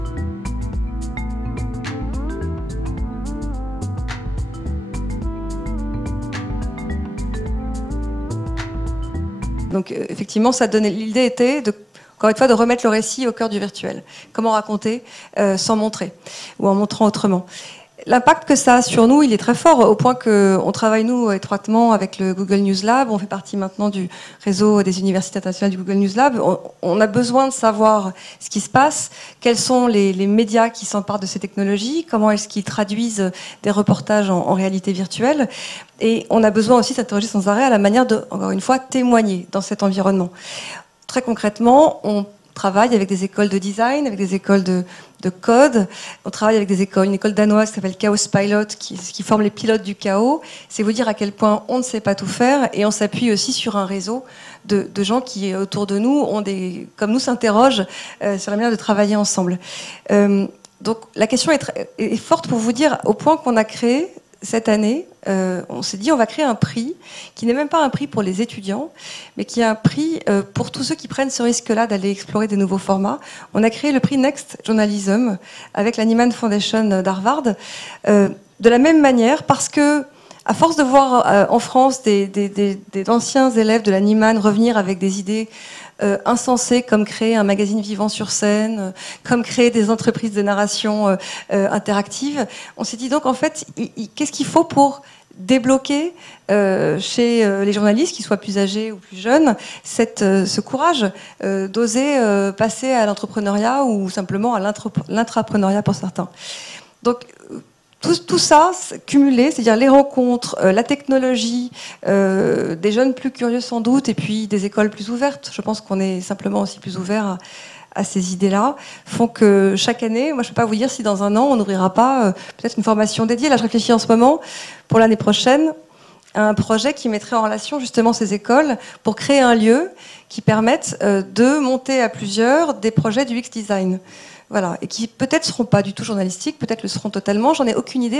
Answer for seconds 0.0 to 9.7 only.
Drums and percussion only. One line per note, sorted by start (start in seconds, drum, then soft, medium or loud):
0.06 shaker soft
0.18 shaker soft
0.46 darbuka tek medium
0.46 shaker medium
0.61 mid tom medium
0.61 shaker soft
0.73 kick loud
0.73 shaker soft
1.02 shaker medium
1.18 shaker soft
1.30 shaker soft
1.45 darbuka dum medium
1.57 kick loud
1.57 darbuka ka medium
1.57 darbuka tek medium
1.57 shaker medium
1.74 darbuka dum medium
1.74 shaker soft
1.86 clap medium
1.86 mid tom medium
1.86 shaker soft
2.13 kick loud
2.13 darbuka tek medium
2.13 shaker medium
2.29 darbuka ka medium
2.29 shaker soft
2.42 shaker soft
2.58 kick medium
2.58 darbuka tek medium
2.70 darbuka ka medium
2.70 shaker medium
2.85 mid tom medium
2.85 darbuka ka medium
2.85 darbuka tek medium
2.85 shaker soft
2.98 kick loud
2.98 shaker soft
3.26 shaker medium
3.42 shaker soft
3.54 shaker soft
3.82 darbuka ka medium
3.82 shaker medium
3.97 kick loud
3.97 darbuka dum medium
3.97 shaker soft
4.09 clap medium
4.09 mid tom medium
4.09 shaker soft
4.26 darbuka ka medium
4.38 kick loud
4.38 mid tom medium
4.38 darbuka ka soft
4.38 darbuka dum medium
4.38 shaker medium
4.54 shaker soft
4.66 shaker soft
4.94 darbuka tek medium
4.94 shaker medium
5.10 mid tom medium
5.10 shaker soft
5.22 kick loud
5.22 shaker soft
5.50 shaker medium
5.66 shaker soft
5.78 shaker soft
5.94 darbuka dum medium
6.06 kick medium
6.06 darbuka ka medium
6.06 darbuka tek medium
6.06 shaker medium
6.22 darbuka dum medium
6.22 shaker soft
6.34 clap medium
6.34 mid tom medium
6.34 shaker soft
6.62 kick loud
6.62 darbuka tek medium
6.62 shaker medium
6.78 darbuka ka medium
6.78 shaker soft
6.90 shaker soft
7.05 darbuka tek medium
7.18 darbuka ka soft
7.18 shaker medium
7.34 mid tom medium
7.34 darbuka ka medium
7.34 darbuka tek medium
7.34 shaker soft
7.46 kick loud
7.46 shaker soft
7.75 shaker medium
7.91 shaker soft
8.03 shaker soft
8.31 darbuka ka medium
8.31 shaker medium
8.46 kick loud
8.46 darbuka dum medium
8.46 shaker soft
8.58 clap medium
8.58 mid tom medium
8.58 shaker soft
8.74 darbuka ka medium
8.86 kick loud
8.86 mid tom medium
8.86 darbuka ka medium
8.86 darbuka dum medium
8.86 shaker medium
9.03 shaker soft
9.15 shaker soft
9.43 darbuka tek medium
9.43 shaker medium
9.59 mid tom medium
9.59 shaker soft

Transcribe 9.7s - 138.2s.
Donc effectivement, ça donnait. L'idée était encore une fois, de remettre le récit au cœur du virtuel. Comment raconter sans montrer, ou en montrant autrement. L'impact que ça a sur nous, il est très fort, au point qu'on travaille, nous, étroitement avec le Google News Lab. On fait partie maintenant du réseau des universités internationales du Google News Lab. On, a besoin de savoir ce qui se passe, quels sont les, médias qui s'emparent de ces technologies, comment est-ce qu'ils traduisent des reportages en, réalité virtuelle. Et on a besoin aussi de s'interroger sans arrêt à la manière de, encore une fois, témoigner dans cet environnement. Très concrètement, on travaille avec des écoles de design, avec des écoles de, code. On travaille avec une école danoise qui s'appelle Chaos Pilot, qui, forme les pilotes du chaos. C'est vous dire à quel point on ne sait pas tout faire et on s'appuie aussi sur un réseau de, gens qui, autour de nous, comme nous, s'interrogent euh, sur la manière de travailler ensemble. Euh, donc la question est, est, forte pour vous dire au point qu'on a créé cette année, euh, on s'est dit on va créer un prix qui n'est même pas un prix pour les étudiants, mais qui est un prix euh, pour tous ceux qui prennent ce risque-là d'aller explorer des nouveaux formats. On a créé le prix Next Journalism avec la Nieman Foundation d'Harvard, euh, de la même manière parce que à force de voir en France des, des, anciens élèves de la Nieman revenir avec des idées euh, insensés comme créer un magazine vivant sur scène, euh, comme créer des entreprises de narration euh, interactive. On s'est dit donc en fait, qu'est-ce qu'il faut pour débloquer chez les journalistes, qu'ils soient plus âgés ou plus jeunes, ce courage d'oser passer à l'entrepreneuriat ou simplement à l'intrapreneuriat pour certains. Tout, ça cumulé, c'est-à-dire les rencontres, euh, la technologie, euh, des jeunes plus curieux sans doute, et puis des écoles plus ouvertes. Je pense qu'on est simplement aussi plus ouvert à, à ces idées-là, font que chaque année, moi je ne peux pas vous dire si dans un an on n'ouvrira pas euh, peut-être une formation dédiée. Là, je réfléchis en ce moment pour l'année prochaine à un projet qui mettrait en relation justement ces écoles pour créer un lieu qui permette de monter à plusieurs des projets du X design. Voilà, et qui peut-être seront pas du tout journalistiques, peut-être le seront totalement. J'en ai aucune idée.